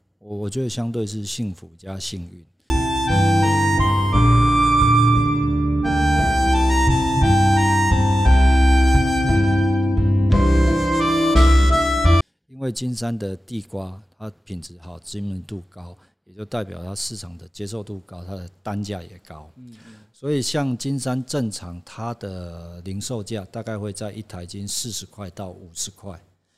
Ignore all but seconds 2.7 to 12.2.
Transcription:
Already playing: C3 E4 A5
2.74 C3
3.09 G2 E3 G5
3.43 D3 A#5
3.77 G2 C3 C6
4.12 A#1 A#2 D3 G3 A#3 D4 D6
4.81 A#2
5.15 D2 D4
5.84 D2 A#3 G5
6.18 C2 C3 E4
6.55 A5
6.71 A#5
6.87 C3 A5
7.21 G2 E4 G5
7.59 A#5
7.91 G2 C4 A5
8.25 C2 C3 E4 G5
8.94 C3
9.28 G2 E4
9.97 G2 C4
10.30 C2 C3 E3 G3 D4 E4 C5, kick, closed hi-hat
10.66 E4, closed hi-hat
11.01 D5, closed hi-hat
11.34 C2 E3 E5, snare, closed hi-hat
11.70 D4 E5, closed hi-hat
12.04 F2 E4 D5, closed hi-hat

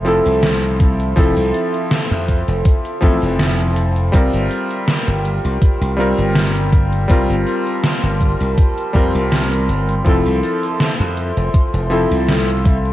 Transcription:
Already playing: F1 F3 C4 E4 A4 E5 C6
0.05 F3 C4 E4 A4, closed hi-hat
0.26 C2, closed hi-hat
0.43 snare, closed hi-hat
0.63 closed hi-hat
0.80 kick, closed hi-hat
1.00 closed hi-hat
1.16 F1 F3 C4 E4 A4, kick, closed hi-hat
1.37 C2, closed hi-hat
1.54 closed hi-hat
1.74 closed hi-hat
1.91 snare, closed hi-hat
2.11 F2, closed hi-hat
2.28 kick, closed hi-hat
2.48 F1, closed hi-hat
2.65 kick, closed hi-hat
2.85 closed hi-hat
3.01 A1 F3 C4 E4 A4, kick, closed hi-hat
3.22 F1, closed hi-hat
3.39 snare, closed hi-hat
3.59 closed hi-hat
3.76 closed hi-hat
3.96 closed hi-hat
4.12 C2 G3 C4 F4 A#4 G5 C6, kick, closed hi-hat
4.33 G1, closed hi-hat
4.51 closed hi-hat
4.71 closed hi-hat
4.88 snare, closed hi-hat
5.08 G1, closed hi-hat
5.25 closed hi-hat
5.44 C2, closed hi-hat
5.62 kick, closed hi-hat
5.81 C2, closed hi-hat
5.97 G3 C4 F4 A#4, closed hi-hat
6.18 G1, closed hi-hat
6.36 snare, closed hi-hat
6.56 closed hi-hat
6.73 kick, closed hi-hat
6.93 closed hi-hat
7.08 C2 G3 C4 F4 A#4 A5, kick, closed hi-hat
7.30 G1, closed hi-hat
7.47 closed hi-hat
7.67 closed hi-hat
7.84 snare, closed hi-hat
8.03 G1, closed hi-hat
8.21 kick, closed hi-hat
8.40 C2, closed hi-hat
8.58 kick, closed hi-hat
8.78 closed hi-hat
8.93 F2 G3 C4 F4 A#4, kick, closed hi-hat
9.15 C2, closed hi-hat
9.32 snare, closed hi-hat
9.52 closed hi-hat
9.69 G1, closed hi-hat
9.89 closed hi-hat
10.05 F1 F3 C4 E4 A4 E5, kick, closed hi-hat
10.26 C2, closed hi-hat
10.43 closed hi-hat
10.63 closed hi-hat
10.80 snare, closed hi-hat
11.00 F2, closed hi-hat
11.17 closed hi-hat
11.37 F1, closed hi-hat
11.54 kick, closed hi-hat
11.74 F1, closed hi-hat
11.90 F3 C4 E4 A4, closed hi-hat
12.11 C2, closed hi-hat
12.28 snare, closed hi-hat
12.48 closed hi-hat
12.65 kick, closed hi-hat
12.85 closed hi-hat

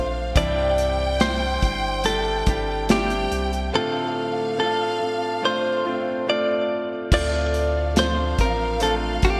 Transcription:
Already playing: A#1 A3 C4 D4 F4 A4 C5 F5
0.35 C2 G2 C3 E3 G3 C4 D4 E4 C5 D5 G5, kick, closed hi-hat
0.78 closed hi-hat
1.20 G3 C4 D4 E4 C5, snare, closed hi-hat
1.62 G1 G3 D4 E4 C5, kick, closed hi-hat
2.04 G3 C4 D4 E4 A4 C5, closed hi-hat
2.46 G1 G3 C4 D4 E4 G4 C5, kick, closed hi-hat
2.89 G3 C4 D4 E4 G4 C5 G5, snare, closed hi-hat
3.10 closed hi-hat
3.32 C2, closed hi-hat
3.53 closed hi-hat
3.73 A2 D3 A3 C4 D4 F4 A4 F5
4.57 A3 C4 D4 F4 A4
5.00 C4 F4 A4
5.42 A3 C4 D4 F4 A4 C5
5.84 A3 C4 D4 F4 A4
6.26 A3 C4 D4 F4 A4 D5
7.11 D2 A2 D3 A3 C4 D4 F4 A4 D5 F5, kick, crash
7.54 closed hi-hat
7.96 F3 A3 C4 D4 F4 A4 C5, snare, closed hi-hat
8.38 A1 C4 F4 A#4, kick, closed hi-hat
8.80 A3 C4 D4 F4 A4, closed hi-hat
9.22 A1 A3 C4 D4 F4 G4 A4, kick, closed hi-hat

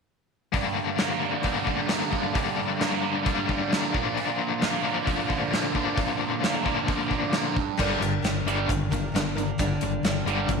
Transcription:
0.52 G2 D3 G3 A#3 D4, kick, open hi-hat
0.98 A#3, snare, open hi-hat
1.23 D3
1.43 G2 D3 G3 A#3 D4, kick, open hi-hat
1.67 D3, kick
1.89 A#3, snare, open hi-hat
2.12 D3, kick
2.35 G2 D3 G3 A#3 D4, kick, open hi-hat
2.81 A#3, snare, open hi-hat
3.04 D3
3.24 G2 D3 G3 A#3 D4, kick, open hi-hat
3.49 D3, kick
3.72 A#3, snare, open hi-hat
3.93 A#2 D3 F3 A#3 D4, kick
4.17 A#2, open hi-hat
4.62 A#3, snare, open hi-hat
4.84 A#2 D3 F3 A#3 D4
5.06 F3, kick, open hi-hat
5.28 D3, kick
5.52 A#3, snare, open hi-hat
5.75 A#2 D3 F3 A#3 D4, kick
5.97 A#2, kick, open hi-hat
6.42 A#3, snare, open hi-hat
6.65 A#2 D3 F3 A#3 D4, kick
6.88 F3, kick, open hi-hat
7.10 D3, kick
7.33 A#3, snare, open hi-hat
7.55 G2, kick
7.77 G1 G2 D3 G3 A#3 D4 A#4, kick, crash
8.01 G1 G2 D3, closed hi-hat
8.22 G1 G2 D3 G3 A#3 D4 A#4, snare, closed hi-hat
8.46 G1 G2 D3 G3, closed hi-hat
8.69 G1 G2 D3, kick, closed hi-hat
8.90 G1 G2 D3 G3 A#3 D4 A#4, kick, closed hi-hat
9.12 G1 G2 D3 G3 A#3 D4 A#4, closed hi-hat
9.16 snare
9.35 G2 D3 G3 A#3 D4 A#4, closed hi-hat
9.58 G1 G2 D3 G3 A#3 D4 A#4, kick, closed hi-hat
9.81 G1 G2 D3, closed hi-hat
10.03 G1 G2 D3 G3 A#3 D4 A#4, snare, closed hi-hat
10.26 G1 G2 D3 G3, closed hi-hat
10.49 G1 G2 D3, kick, closed hi-hat

